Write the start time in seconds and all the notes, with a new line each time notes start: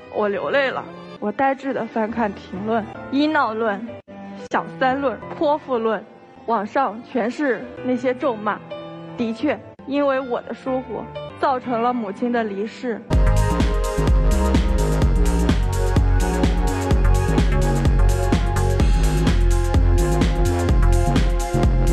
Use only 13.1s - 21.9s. Already playing: G#4 A#4 C5 D#5 A#5
13.13 G#1, kick, shaker
13.27 G#1, closed hi-hat
13.37 open hi-hat, ride, shaker
13.50 A#1, closed hi-hat, shaker
13.60 kick, snare, shaker
13.74 closed hi-hat
13.84 open hi-hat, ride, shaker
13.97 G#1, closed hi-hat, shaker
14.07 kick, shaker
14.31 C2, open hi-hat, ride, shaker
14.45 closed hi-hat, shaker
14.54 kick, snare, shaker
14.68 closed hi-hat
14.78 G#1, open hi-hat, ride, shaker
14.92 closed hi-hat, shaker
15.02 F#1 F#4 G#4 F#5, kick, shaker
15.16 A#1, closed hi-hat
15.24 G#5, open hi-hat, ride, shaker
15.39 closed hi-hat, shaker
15.44 C#5
15.49 F#1, kick, snare, shaker
15.63 closed hi-hat
15.73 open hi-hat, ride, shaker
15.86 closed hi-hat, shaker
15.96 F#2, kick, shaker
16.20 A#1, open hi-hat, ride, shaker
16.34 closed hi-hat, shaker
16.43 kick, snare, shaker
16.57 closed hi-hat
16.67 F#2, open hi-hat, ride, shaker
16.81 closed hi-hat, shaker
16.91 F#1 G#5, kick, shaker
17.04 F#1, closed hi-hat
17.14 open hi-hat, ride, shaker
17.28 G#1, closed hi-hat, shaker
17.38 kick, snare, shaker
17.52 C#2, closed hi-hat
17.62 F#1, open hi-hat, ride, shaker
17.75 closed hi-hat, shaker
17.85 kick, swell, shaker
17.99 F#1, closed hi-hat
18.09 open hi-hat, ride, shaker
18.23 closed hi-hat, shaker
18.32 F#1, kick, snare, shaker
18.46 closed hi-hat
18.56 F#1, open hi-hat, ride, shaker
18.70 closed hi-hat, shaker
18.80 F1 F4 C5, kick, crash, shaker
18.93 G#1, closed hi-hat
19.03 open hi-hat, ride, shaker
19.17 closed hi-hat, shaker
19.27 F1, kick, snare, shaker
19.41 closed hi-hat
19.51 open hi-hat, ride, shaker
19.59 F5
19.64 closed hi-hat, shaker
19.74 F2, kick, shaker
19.98 G#1, open hi-hat, ride, shaker
20.12 closed hi-hat, shaker
20.21 kick, snare, shaker
20.35 closed hi-hat
20.45 F2, open hi-hat, ride, shaker
20.59 closed hi-hat, shaker
20.69 F1, kick, shaker
20.82 F1, closed hi-hat
20.92 open hi-hat, ride, shaker
21.06 F#1, closed hi-hat, shaker
21.16 kick, snare, shaker
21.30 closed hi-hat
21.40 open hi-hat, ride, shaker
21.53 F1, closed hi-hat, shaker
21.63 kick, shaker
21.87 G#1, open hi-hat, ride, shaker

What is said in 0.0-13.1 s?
我流泪了。我呆滞的翻看评论，医闹论、小三论、泼妇论，网上全是那些咒骂。的确，因为我的疏忽，造成了母亲的离世。